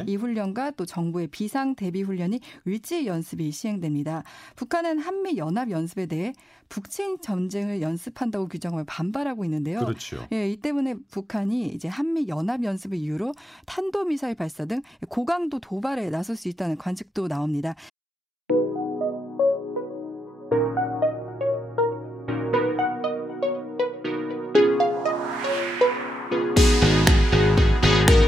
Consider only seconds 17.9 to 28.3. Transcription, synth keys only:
18.49 B3 D#4 F#4 G#4
20.51 A#2 C#4 D#4 F#4 A#4
22.28 A#2 C#4 D#4 F#4 A#4
22.53 B3 D#4 F#4 A#4
24.04 B3 D#4 F#4 A#4
24.55 B3 C#4 F4 G#4
26.31 B3 C#4 F4 G#4
26.56 B3 D#4 F#4 G#4
26.81 B3 D#4 F#4 G#4
27.07 B3 D#4 F#4 G#4
27.32 B3 D#4 F#4 G#4
27.57 B3 D#4 F#4 G#4
27.82 B3 D#4 F#4 G#4
28.08 B3 D#4 F#4 A#4

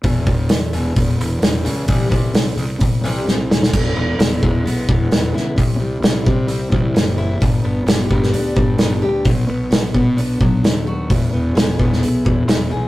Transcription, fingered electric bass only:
0.04 E1
0.74 E1
0.96 E1
1.20 E1
1.41 E1
1.67 C#2
1.88 C2
2.12 C2
2.35 C2
2.57 C2
2.81 C2
3.04 C2
3.27 C2
3.50 D#2
3.74 E1
3.96 E1
4.18 E1
4.43 E1
4.64 B1
4.89 E1
5.11 E1
5.33 C#2
5.58 C2
5.78 C2
6.02 C2
6.26 C3
6.48 C2
6.72 C2
6.95 F#1
7.41 G1
7.64 G1
7.86 G1
8.11 G1
8.33 D2
8.56 G1
8.80 G1
9.04 D2
9.25 B1
9.49 B1
9.72 B1
9.94 B2
10.17 B1
10.41 B1
10.63 D#2
11.10 E1
11.32 E1
11.56 E1
11.79 E1
12.02 B1
12.26 E1
12.47 E1
12.71 B1

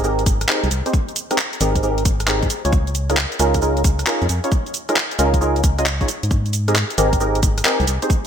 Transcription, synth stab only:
0.04 C4 D#4 G4 G#4 A#4
0.49 C4 D#4 G4 G#4 A#4
0.86 C4 D#4 G4 G#4 C5
1.31 C4 D#4 G4 G#4 A#4
1.61 C4 D#4 G4 G#4 A#4
1.83 C4 D#4 G4 G#4 A#4
2.28 C4 D#4 G4 G#4 A#4
2.65 C#4 D#4 F4 G#4 C#5
3.10 C#4 D#4 F4 G#4 A#4
3.40 C#4 D#4 F4 G#4 A#4
3.62 C#4 D#4 F4 G#4 A#4
4.07 C#4 D#4 F4 G#4 A#4
4.44 C#4 D#4 F4 G#4 C#5
4.89 C#4 D#4 F4 G#4 A#4
5.19 C#4 D#4 F4 G#4 A#4
5.41 C#4 D#4 F4 G#4 A#4
5.78 C#4 D#4 F4 G#4 D#5
6.01 C#4 D#4 F4 G#4 C#5
6.68 C4 D#4 G4 G#4 A#4
6.98 C4 D#4 G4 G#4 A#4
7.20 C4 D#4 G4 G#4 A#4
7.65 C4 D#4 G4 G#4 A#4
8.02 C4 D#4 G4 G#4 C5

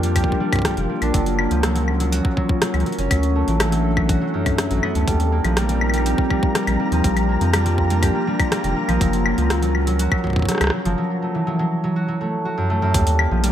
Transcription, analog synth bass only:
Already playing: F2
0.77 F1
1.02 A#1
1.14 F#1
1.51 C#2
2.74 C#2
2.98 F#1
3.11 D2
3.48 A1
4.71 A1
4.95 D2
5.08 D#2
5.44 A#1
6.67 A#1
6.92 D#2
7.04 A#1
7.41 F2
8.64 F1
8.89 A#1
9.01 F#1
9.38 C#2
10.61 C#2
10.85 F#1
12.94 D#2
13.31 A#1

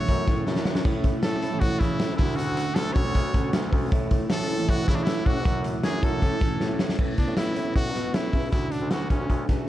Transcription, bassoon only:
0.08 F#2
0.28 A2
0.47 F#2
0.66 F#2
0.85 A2
1.24 A2
1.43 A2
1.61 A2
1.81 C#3
2.00 A2
2.19 D2
2.76 D2
2.96 D2
3.15 D2
3.34 D2
3.53 D2
3.72 D2
3.92 A2
4.29 A2
4.49 A2
4.69 A2
4.88 C#3
5.07 A2
5.26 A2
5.45 F#2
5.83 F#2
6.03 F#2
6.22 A2
6.60 A2
6.80 A2
6.99 A2
7.28 A2
7.37 A2
7.56 A2
7.76 A2
7.94 B2
8.14 A2
8.33 C#2
8.53 D2
8.81 D2
8.91 D2
9.10 D2
9.29 D2
9.49 E2

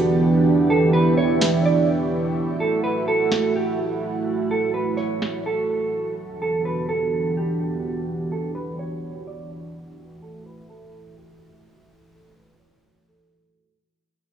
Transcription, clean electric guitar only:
0.70 A4
0.93 B4
1.17 C#5
1.65 D5
2.60 A4
2.84 B4
3.08 A4
3.56 G4
4.51 A4
4.74 B4
4.97 C#5
5.46 A4
6.42 A4
6.65 B4
6.89 A4
7.37 G4
8.32 A4
8.55 B4
8.79 C#5
9.27 D5
10.22 A4
10.46 B4
10.70 A4
11.18 G4
12.13 A4
12.36 B4
12.59 C#5
13.08 A4

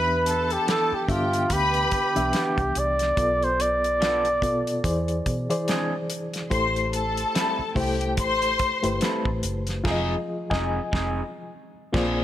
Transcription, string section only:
Already playing: B4 B5
0.26 A4 A5
1.09 G4 G5
1.50 B4 B5
6.51 C5 C6
6.94 A4 A5
7.77 G4 G5
8.19 C5 C6

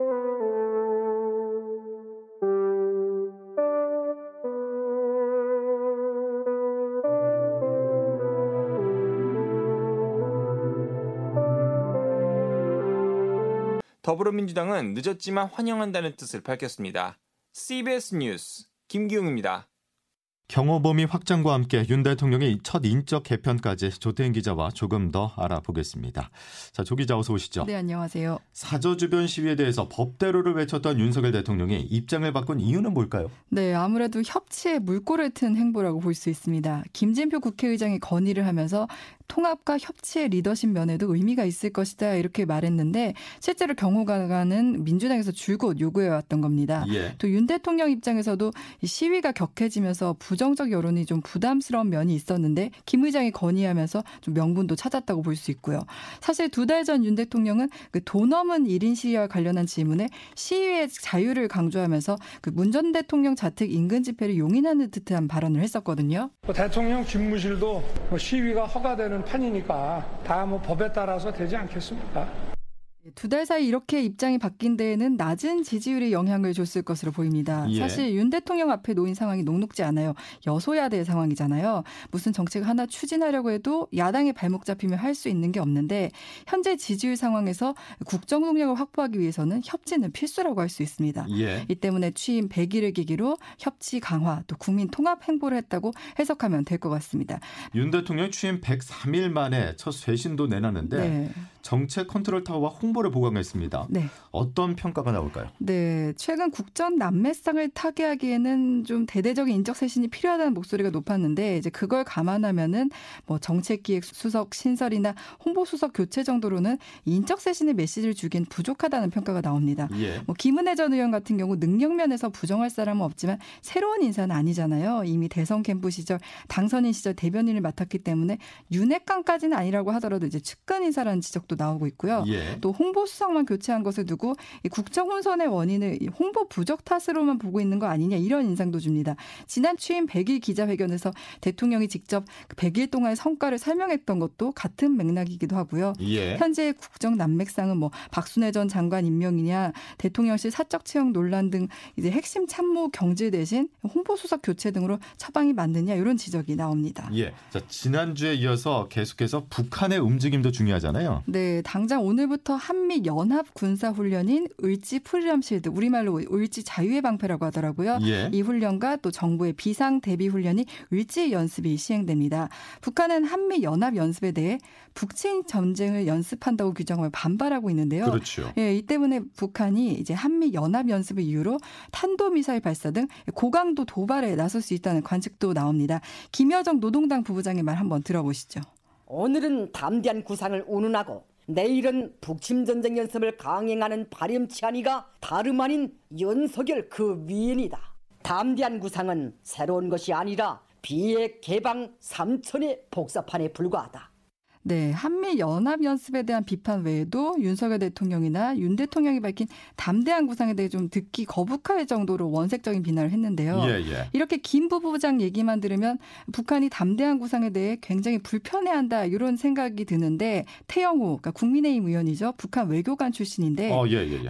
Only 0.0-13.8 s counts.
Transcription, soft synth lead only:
Already playing: C5
0.11 B4
0.40 A4
2.42 G4
3.57 D5
4.44 B4
6.46 B4
7.03 D5
7.61 C5
8.19 B4
8.77 G4
9.34 A4
10.21 B4
11.36 D5
11.94 C5
12.80 G4
13.38 A4

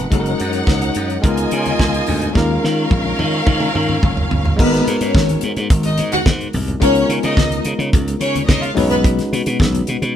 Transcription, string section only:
0.11 D#4 C#5 F#5
1.23 F4 D#5 G#5
2.35 C#4 A#4 F5
4.59 B3 B4
5.01 C#4 C#5
5.85 D#4 D#5
6.12 F#4 F#5
6.82 C#4 C#5
7.24 D#4 D#5
8.21 C#4 C#5
8.47 D#4 D#5
8.62 F4 F5
8.76 C#4 C#5
8.90 B3 B4

